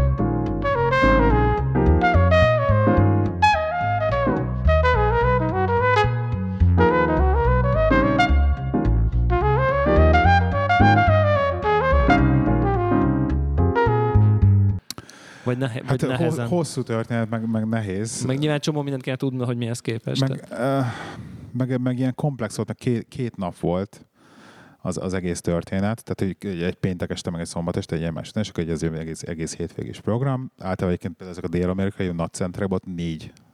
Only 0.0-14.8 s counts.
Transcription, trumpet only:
0.64 0.77 C#5 loud
0.76 0.91 A#4 medium
0.91 1.22 C5 loud
1.20 1.33 A#4 medium
1.31 1.59 G#4 medium
2.03 2.17 F5 loud
2.15 2.31 C#5 medium
2.31 2.60 D#5 loud
2.59 2.73 C#5 loud
2.72 2.99 C5 medium
3.43 3.57 G#5 loud
3.55 3.73 D#5 loud
3.71 3.99 F5 loud
4.01 4.10 D#5 medium
4.12 4.37 C#5 medium
4.68 4.83 D#5 medium
4.84 4.98 B4 loud
4.96 5.13 G#4 medium
5.12 5.26 A#4 loud
5.24 5.40 B4 medium
5.40 5.54 D#4 medium
5.53 5.68 F#4 medium
5.68 5.82 A#4 medium
5.81 5.96 B4 loud
5.96 6.02 G#4 loud
6.79 6.93 A#4 loud
6.91 7.07 B4 loud
7.08 7.22 D#4 medium
7.20 7.37 F#4 medium
7.36 7.49 A#4 medium
7.48 7.63 B4 medium
7.64 7.77 C#5 medium
7.76 7.90 D#5 loud
7.91 8.05 C5 medium
8.03 8.18 C#5 medium
8.19 8.25 F5 loud
9.31 9.44 F4 medium
9.42 9.60 G#4 medium
9.59 9.73 C5 medium
9.72 9.87 C#5 medium
9.86 10.00 D5 medium
9.98 10.13 D#5 medium
10.14 10.27 F5 loud
10.26 10.41 G5 loud
10.41 10.54 A#4 medium
10.53 10.69 C#5 loud
10.70 10.83 F5 loud
10.82 10.96 G5 loud
10.96 11.11 F5 loud
11.09 11.26 D#5 loud
11.24 11.38 D5 loud
11.36 11.52 C#5 loud
11.52 11.65 F4 medium
11.64 11.83 G#4 medium
11.81 11.94 C5 loud
11.93 12.09 C#5 medium
12.10 12.16 F5 loud
12.64 12.78 G4 medium
12.77 13.04 F4 medium
13.76 13.90 A#4 loud
13.88 14.15 G#4 medium

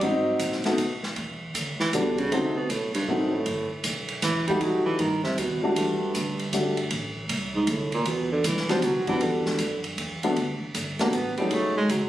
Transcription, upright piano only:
0.02 0.60 C4 medium
0.02 0.60 D#4 medium
0.02 0.60 F#4 medium
0.65 0.77 A3 medium
0.65 0.77 B3 medium
0.65 0.77 D#4 medium
0.65 0.77 F#4 medium
1.94 2.16 G3 medium
1.94 2.16 B3 soft
1.94 2.16 D4 soft
1.94 2.16 F#4 medium
2.32 2.54 A3 medium
2.32 2.54 C4 soft
2.32 2.54 D#4 soft
2.32 2.54 F#4 medium
3.08 3.31 A3 medium
3.08 3.31 C4 soft
3.08 3.31 D#4 soft
3.08 3.31 F#4 medium
4.49 4.98 G3 medium
4.49 4.98 A3 medium
4.49 4.98 D#4 medium
4.49 4.98 F#4 medium
5.63 6.12 G3 medium
5.63 6.12 A3 medium
5.63 6.12 D4 medium
5.63 6.13 F#4 medium
6.53 6.76 G3 medium
6.53 6.76 A3 soft
6.53 6.76 D4 medium
6.53 6.76 F#4 medium
8.69 8.82 G3 medium
8.69 8.82 B3 medium
8.69 8.82 D4 medium
8.69 8.82 F#4 medium
9.08 9.57 G3 medium
9.08 9.57 B3 medium
9.08 9.57 D4 medium
9.08 9.57 F#4 medium
10.24 10.36 G2 medium
10.24 10.36 A3 medium
10.24 10.35 B3 medium
10.24 10.35 D4 medium
10.24 10.36 F#4 medium
11.00 11.12 G3 medium
11.00 11.12 A3 medium
11.00 11.12 B3 medium
11.00 11.12 D4 medium
11.00 11.12 F#4 medium
11.39 11.88 F#3 medium
11.39 11.88 A3 medium
11.39 11.88 C#4 medium
11.39 11.88 D#4 soft
11.39 11.88 G#4 medium

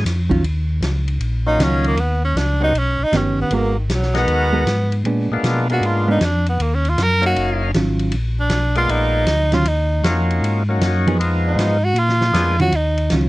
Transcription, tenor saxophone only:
1.47 1.65 D#4 medium
1.64 1.87 C#4 medium
1.87 2.02 A#3 medium
2.00 2.24 B3 medium
2.25 2.39 C#4 medium
2.38 2.63 D4 medium
2.64 2.80 D#4 loud
2.79 3.05 C#4 medium
3.04 3.18 D#4 loud
3.17 3.41 C#4 medium
3.41 3.56 B3 medium
3.54 3.78 A#3 medium
3.79 3.95 D#3 soft
3.94 4.17 F#3 medium
4.18 5.03 B3 loud
5.73 5.87 F#4 medium
5.86 6.09 F4 medium
6.11 6.26 D#4 medium
6.24 6.48 D4 medium
6.49 6.63 B3 medium
6.62 6.76 A#3 medium
6.74 6.91 C#4 medium
6.89 7.04 F4 medium
7.03 7.25 A#4 loud
7.26 7.72 F#4 loud
8.40 8.75 D4 medium
8.77 8.92 F4 loud
8.90 9.56 D#4 loud
9.54 9.70 F4 loud
9.68 10.05 D#4 medium
11.47 11.86 D#4 medium
11.84 12.01 F#4 loud
11.99 12.60 F4 loud
12.61 12.77 F#4 loud
12.76 13.13 D#4 medium

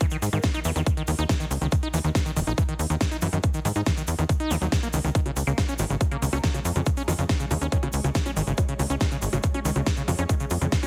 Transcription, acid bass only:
0.01 0.06 E3 medium
0.11 0.17 D#3 medium
0.33 0.38 D#3 medium
0.44 0.47 D#3 loud
0.54 0.60 D#4 medium
0.65 0.70 E3 medium
0.76 0.81 D#3 medium
0.97 1.02 D#3 medium
1.08 1.11 D#3 medium
1.19 1.24 D#4 medium
1.29 1.35 E3 medium
1.40 1.45 D#3 medium
1.62 1.67 D#3 medium
1.72 1.75 D#3 loud
1.83 1.88 D#4 medium
1.94 1.99 E3 medium
2.04 2.10 D#3 medium
2.26 2.31 D#3 medium
2.37 2.40 D#3 loud
2.47 2.52 D#4 medium
2.58 2.63 E3 medium
2.69 2.74 D#3 medium
2.90 2.95 D#3 medium
3.01 3.04 D#3 loud
3.11 3.17 D#4 medium
3.22 3.27 E3 medium
3.33 3.38 D#3 medium
3.54 3.60 D#3 medium
3.65 3.68 D#3 loud
3.76 3.81 D#4 medium
3.86 3.92 E3 medium
3.97 4.02 D#3 medium
4.19 4.24 D#3 medium
4.29 4.32 D#3 loud
4.40 4.52 D#4 medium
4.51 4.56 D#3 loud
4.61 4.67 F#3 medium
4.83 4.88 A#3 medium
4.94 4.99 D#3 medium
5.04 5.10 D#3 medium
5.15 5.20 D#3 medium
5.26 5.31 C#3 medium
5.47 5.52 C#3 medium
5.58 5.61 C#3 loud
5.69 5.74 C#4 medium
5.79 5.85 D#3 medium
5.90 5.95 C#3 medium
6.12 6.17 C#3 medium
6.22 6.25 C#3 loud
6.33 6.38 C#4 medium
6.44 6.49 D#3 medium
6.54 6.60 C#3 medium
6.76 6.81 C#3 medium
6.86 6.90 C#3 loud
6.97 7.02 C#4 medium
7.08 7.13 D#3 medium
7.19 7.24 C#3 medium
7.40 7.45 C#3 medium
7.51 7.54 C#3 loud
7.62 7.67 C#4 medium
7.72 7.77 D#3 medium
7.83 7.88 C#3 medium
8.04 8.10 C#3 medium
8.15 8.18 C#3 loud
8.26 8.31 C#4 medium
8.37 8.42 D#3 medium
8.47 8.52 C#3 medium
8.69 8.74 C#3 medium
8.79 8.83 C#3 loud
8.90 8.95 C#4 medium
9.01 9.06 D#3 medium
9.12 9.17 C#3 medium
9.33 9.38 C#3 medium
9.44 9.47 C#3 loud
9.54 9.60 C#4 medium
9.65 9.70 D#3 medium
9.76 9.81 C#3 medium
9.97 10.02 C#3 medium
10.08 10.11 C#3 loud
10.19 10.24 C#4 medium
10.29 10.35 D#3 medium
10.40 10.45 C#3 medium
10.62 10.67 C#3 medium
10.72 10.75 C#3 loud
10.83 10.86 C#4 medium

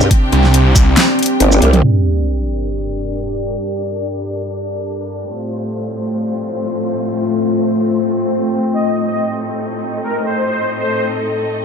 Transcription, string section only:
0.00 1.80 C3 medium
0.00 1.80 C4 medium
0.00 1.80 D4 medium
0.00 1.80 G4 medium
0.00 1.80 G5 medium
1.84 5.25 G2 medium
1.84 5.25 G3 medium
1.84 5.25 D4 medium
1.84 5.25 A#4 medium
1.84 5.25 D5 medium
5.29 8.71 A2 medium
5.29 11.64 A3 medium
5.29 11.64 C4 medium
5.29 8.71 F4 medium
5.29 8.71 C5 medium
8.74 11.64 A2 medium
8.74 11.64 D#4 medium
8.74 11.64 D#5 medium

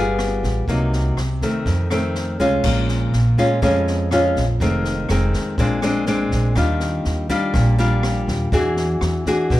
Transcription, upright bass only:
0.00 0.39 G1 medium
0.43 0.66 A1 medium
0.68 1.14 C2 medium
1.17 1.40 C2 medium
1.66 2.36 F2 medium
2.40 2.63 C2 medium
2.64 3.10 A#1 medium
3.14 3.36 A#1 medium
3.62 4.32 F2 medium
4.36 4.59 A#1 medium
4.60 5.06 F1 loud
5.10 5.32 F1 medium
5.58 6.28 A#1 medium
6.32 6.55 A#1 medium
6.56 7.02 D#2 loud
7.06 7.28 D#2 medium
7.54 8.24 A#1 medium
8.28 8.51 D#2 medium
8.52 8.98 E2 loud
9.02 9.24 E2 medium
9.51 9.60 B1 medium

